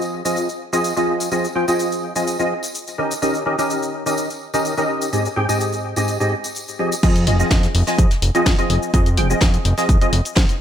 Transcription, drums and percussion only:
0.02 tambourine, shaker
0.25 tambourine, shaker
0.36 tambourine, shaker
0.49 tambourine, shaker
0.73 tambourine, shaker
0.84 tambourine, shaker
0.97 tambourine, shaker
1.20 tambourine, shaker
1.31 tambourine, shaker
1.44 tambourine, shaker
1.68 tambourine, shaker
1.79 tambourine, shaker
1.92 tambourine, shaker
2.16 tambourine, shaker
2.27 tambourine, shaker
2.40 tambourine, shaker
2.63 tambourine, shaker
2.75 tambourine, shaker
2.87 tambourine, shaker
3.11 tambourine, shaker
3.22 tambourine, shaker
3.33 tambourine, shaker
3.59 tambourine, shaker
3.70 tambourine, shaker
3.83 tambourine, shaker
4.06 tambourine, shaker
4.17 tambourine, shaker
4.30 tambourine, shaker
4.54 tambourine, shaker
4.65 tambourine, shaker
4.77 tambourine, shaker
5.01 tambourine, shaker
5.13 tambourine, shaker
5.25 tambourine, shaker
5.49 tambourine, shaker
5.61 tambourine, shaker
5.72 tambourine, shaker
5.96 tambourine, shaker
6.08 tambourine, shaker
6.20 tambourine, shaker
6.44 tambourine, shaker
6.55 tambourine, shaker
6.68 tambourine, shaker
6.92 tambourine, shaker
7.03 kick, closed hi-hat, crash, shaker
7.16 closed hi-hat, shaker
7.27 closed hi-hat, open hi-hat
7.40 shaker
7.50 kick, snare, closed hi-hat, shaker
7.63 snare, closed hi-hat, shaker
7.74 open hi-hat
7.87 snare, closed hi-hat, shaker
7.98 kick, closed hi-hat, shaker
8.11 snare, closed hi-hat, shaker
8.22 closed hi-hat, open hi-hat
8.35 closed hi-hat, shaker
8.46 kick, snare, closed hi-hat, shaker
8.58 closed hi-hat, shaker
8.70 closed hi-hat, open hi-hat
8.83 shaker
8.94 kick, closed hi-hat, shaker
9.06 closed hi-hat, shaker
9.17 closed hi-hat, open hi-hat
9.30 shaker
9.41 kick, snare, closed hi-hat, shaker
9.54 closed hi-hat, shaker
9.65 closed hi-hat, open hi-hat
9.78 snare, closed hi-hat, shaker
9.89 kick, closed hi-hat, shaker
10.01 closed hi-hat, shaker
10.13 closed hi-hat, open hi-hat
10.25 closed hi-hat, shaker
10.35 kick, snare, closed hi-hat, shaker
10.37 snare
10.49 closed hi-hat, shaker

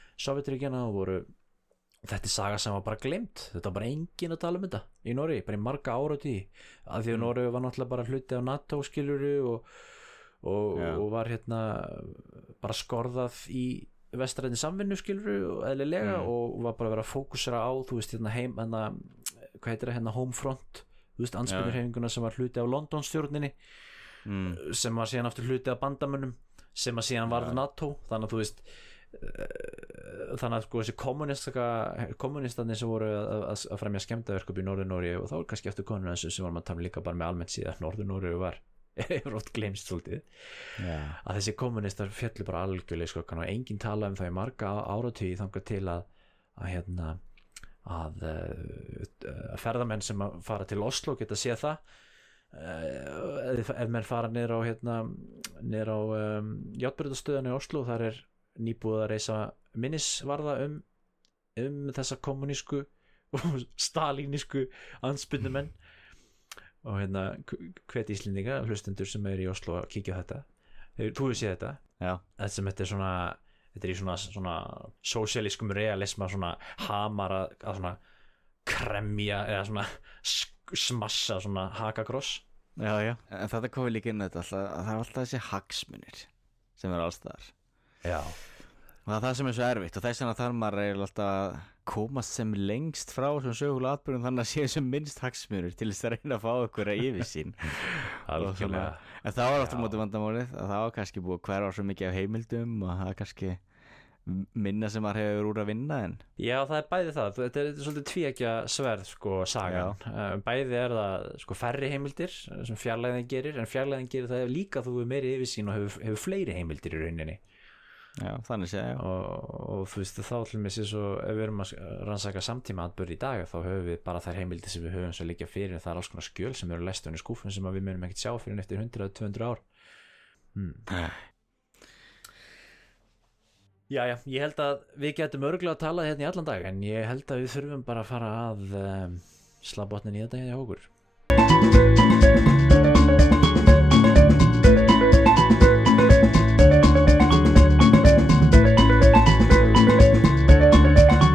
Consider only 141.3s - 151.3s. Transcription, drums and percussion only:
141.37 snare, low agogo, shekere
141.48 low conga, shekere
141.61 snare, high conga, shekere
141.72 kick, snare, low agogo, shekere
141.96 snare, shekere
142.10 snare, high conga, low agogo
142.21 kick, shekere
142.34 snare, high conga
142.46 snare, low conga, low agogo
142.59 shekere
142.70 kick, shekere
142.83 shekere
142.95 snare, high conga, low agogo, shekere
143.19 kick, shekere
143.31 snare, low agogo
143.43 low conga, shekere
143.55 snare, high conga, shekere
143.67 kick, snare, low agogo, shekere
143.91 snare, shekere
144.04 snare, high conga, low agogo
144.16 kick, shekere
144.29 snare, high conga
144.40 low conga, low agogo, shekere
144.53 shekere
144.64 kick, shekere
144.77 shekere
144.88 snare, high conga, low agogo, shekere
145.12 kick, shekere
145.25 snare, low agogo, shekere
145.36 low conga, shekere
145.50 snare, high conga, shekere
145.61 kick, snare, low agogo, shekere
145.86 snare, shekere
145.98 snare, high conga, low agogo
146.10 kick, shekere
146.22 snare, high conga
146.34 snare, low conga, low agogo, shekere
146.48 shekere
146.59 kick, shekere
146.72 shekere
146.83 snare, low agogo, shekere
146.96 snare, shekere
147.08 kick, shekere
147.20 snare, low agogo, shekere
147.32 low conga, shekere
147.45 snare, high conga, shekere
147.56 kick, snare, low agogo, shekere
147.70 shekere
147.80 snare, shekere
147.93 snare, high conga, low conga, low agogo, shekere
148.05 kick, shekere
148.17 snare, high conga, shekere
148.29 low conga, low agogo, shekere
148.42 low conga, shekere
148.52 kick, shekere
148.66 shekere
148.78 snare, high conga, low agogo, shekere
148.91 snare
149.02 kick, shekere
149.15 snare, low agogo, shekere
149.26 low conga, shekere
149.39 snare, high conga, shekere
149.51 kick, snare, low agogo, shekere
149.76 snare, shekere
149.88 snare, high conga, low agogo
150.00 kick, shekere
150.13 snare, high conga
150.24 snare, low conga, low agogo, shekere
150.37 shekere
150.49 kick, shekere
150.61 shekere
150.72 snare, high conga, low agogo, shekere
150.97 kick, shekere
151.10 snare, low agogo, shekere
151.22 low conga, shekere

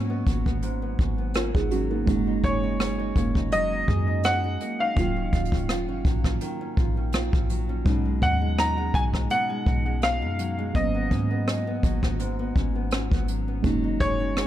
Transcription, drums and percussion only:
0.27 kick, closed hi-hat
0.46 kick
0.62 closed hi-hat
0.99 kick
1.34 cross-stick, closed hi-hat
1.55 kick
1.71 closed hi-hat
2.07 kick, closed hi-hat
2.44 kick, closed hi-hat
2.80 cross-stick, closed hi-hat
3.16 kick, closed hi-hat
3.35 kick
3.52 closed hi-hat
3.88 kick
4.23 cross-stick, closed hi-hat
4.60 closed hi-hat
4.97 kick, closed hi-hat
5.33 kick, closed hi-hat
5.45 closed hi-hat
5.52 kick
5.57 closed hi-hat
5.69 cross-stick, closed hi-hat
6.05 kick, closed hi-hat
6.24 kick, cross-stick
6.41 closed hi-hat
6.77 kick
7.13 cross-stick, closed hi-hat
7.33 kick
7.50 closed hi-hat
7.86 kick, closed hi-hat
8.22 kick, closed hi-hat
8.59 cross-stick, closed hi-hat
8.94 kick, closed hi-hat
9.14 kick, cross-stick
9.30 closed hi-hat
9.66 kick
10.02 cross-stick, closed hi-hat
10.39 closed hi-hat
10.75 kick, closed hi-hat
11.11 kick, closed hi-hat
11.48 cross-stick, closed hi-hat
11.83 kick, closed hi-hat
12.03 kick, cross-stick
12.20 closed hi-hat
12.56 kick
12.91 cross-stick, closed hi-hat
13.12 kick
13.28 closed hi-hat
13.64 kick, closed hi-hat
14.00 kick, closed hi-hat
14.37 cross-stick, closed hi-hat

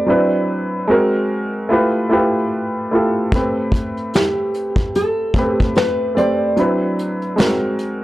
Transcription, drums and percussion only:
3.32 kick, closed hi-hat
3.72 kick, closed hi-hat
3.97 closed hi-hat
4.14 snare, closed hi-hat
4.54 closed hi-hat
4.76 kick, closed hi-hat
4.95 closed hi-hat
5.34 kick, closed hi-hat
5.60 kick
5.75 snare, closed hi-hat
6.18 closed hi-hat
6.57 closed hi-hat
6.99 closed hi-hat
7.22 closed hi-hat
7.38 snare, closed hi-hat
7.79 closed hi-hat

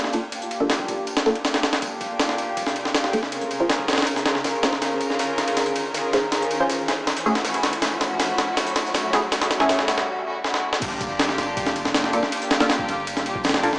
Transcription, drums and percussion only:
0.04 snare
0.13 ride, tambourine
0.32 ride, tambourine
0.42 closed hi-hat
0.51 ride, tambourine
0.60 kick
0.70 snare, ride, tambourine
0.79 kick
0.88 kick, ride, tambourine
1.07 ride, tambourine
1.17 snare, closed hi-hat, ride
1.26 snare, tambourine
1.35 ride
1.44 snare, ride, tambourine
1.54 snare, ride
1.63 snare, ride, tambourine
1.73 snare, ride
1.82 kick, ride, tambourine
2.01 kick, ride, tambourine
2.20 snare, ride, tambourine
2.29 snare
2.38 ride, tambourine
2.57 kick, ride, tambourine
2.67 snare, closed hi-hat
2.76 ride, tambourine
2.85 snare
2.94 snare, ride, tambourine
3.04 snare
3.13 ride, tambourine
3.23 snare
3.32 ride, tambourine
3.42 closed hi-hat
3.51 ride, tambourine
3.60 kick
3.70 snare, ride, tambourine
3.79 kick
3.88 snare, ride, tambourine
3.93 snare, ride
3.98 snare, ride
4.02 snare, ride
4.07 ride, tambourine
4.16 snare, closed hi-hat
4.26 snare, ride, tambourine
4.35 snare
4.44 snare, ride, tambourine
4.54 snare
4.63 snare, ride, tambourine
4.73 snare
4.82 snare, ride, tambourine
5.01 ride, tambourine
5.10 snare
5.19 snare, ride, tambourine
5.38 snare, ride, tambourine
5.48 ride
5.57 snare, ride, tambourine
5.66 closed hi-hat
5.76 ride, tambourine
5.94 snare, ride, tambourine
6.13 snare, ride, tambourine
6.32 snare, ride, tambourine
6.42 closed hi-hat
6.51 ride, tambourine
6.70 snare, ride, tambourine
6.88 snare, ride, tambourine
7.07 snare, ride, tambourine
7.17 closed hi-hat, ride
7.26 tambourine
7.35 snare, ride
7.45 snare, ride, tambourine
7.54 snare, ride
7.63 snare, ride, tambourine
7.73 ride
7.82 snare, ride, tambourine
8.01 snare, ride, tambourine
8.20 snare, ride, tambourine
8.38 snare, ride, tambourine
8.57 snare, ride, tambourine
8.67 closed hi-hat
8.76 snare, ride, tambourine
8.85 snare
8.94 snare, ride, tambourine
9.13 snare, ride, tambourine
9.32 snare, ride, tambourine
9.42 snare, closed hi-hat
9.51 snare, ride, tambourine
9.60 snare
9.69 snare, ride, tambourine
9.79 snare
9.88 snare, ride, tambourine
9.98 snare
10.44 snare
10.54 snare
10.73 snare
10.82 kick, crash, ride, tambourine
11.01 kick, ride, tambourine
11.19 snare, ride, tambourine
11.29 snare
11.38 snare, ride, tambourine
11.57 kick, ride, tambourine
11.66 snare, closed hi-hat
11.76 ride, tambourine
11.85 snare
11.94 snare, ride, tambourine
12.04 snare
12.13 ride, tambourine
12.23 snare
12.32 ride, tambourine
12.42 closed hi-hat
12.51 snare, ride, tambourine
12.60 snare, ride
12.69 snare, ride, tambourine
12.79 kick
12.89 ride, tambourine
13.07 ride, tambourine
13.17 snare, closed hi-hat
13.26 ride, tambourine
13.35 kick
13.44 snare, ride, tambourine
13.49 snare, ride
13.54 snare, ride
13.63 ride, tambourine
13.73 snare

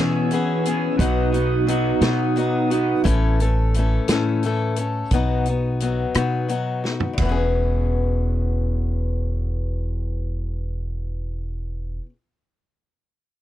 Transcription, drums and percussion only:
0.31 closed hi-hat
0.65 closed hi-hat
0.99 kick, closed hi-hat
1.34 closed hi-hat
1.68 closed hi-hat
2.01 snare, closed hi-hat
2.37 closed hi-hat
2.71 closed hi-hat
3.05 kick, closed hi-hat
3.40 closed hi-hat
3.74 closed hi-hat
4.08 snare, closed hi-hat
4.43 closed hi-hat
4.76 closed hi-hat
5.11 kick, closed hi-hat
5.45 closed hi-hat
5.80 closed hi-hat
6.14 cross-stick, closed hi-hat
6.49 closed hi-hat
6.85 snare
7.00 floor tom
7.18 kick, ride

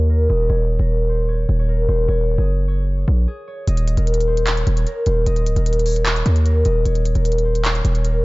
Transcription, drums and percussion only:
3.68 closed hi-hat
3.77 closed hi-hat
3.88 closed hi-hat
3.97 closed hi-hat
4.07 closed hi-hat
4.14 closed hi-hat
4.21 closed hi-hat
4.37 closed hi-hat
4.47 clap, closed hi-hat
4.57 closed hi-hat
4.67 closed hi-hat
4.77 closed hi-hat
4.87 closed hi-hat
5.06 closed hi-hat
5.26 closed hi-hat
5.36 closed hi-hat
5.46 closed hi-hat
5.56 closed hi-hat
5.66 closed hi-hat
5.73 closed hi-hat
5.79 closed hi-hat
5.86 open hi-hat
5.96 closed hi-hat
6.06 clap, closed hi-hat
6.16 closed hi-hat
6.26 closed hi-hat
6.36 closed hi-hat
6.46 closed hi-hat
6.65 closed hi-hat
6.86 closed hi-hat
6.95 closed hi-hat
7.05 closed hi-hat
7.15 closed hi-hat
7.25 closed hi-hat
7.32 closed hi-hat
7.38 closed hi-hat
7.55 closed hi-hat
7.65 clap, closed hi-hat
7.75 closed hi-hat
7.85 closed hi-hat
7.95 closed hi-hat
8.05 closed hi-hat

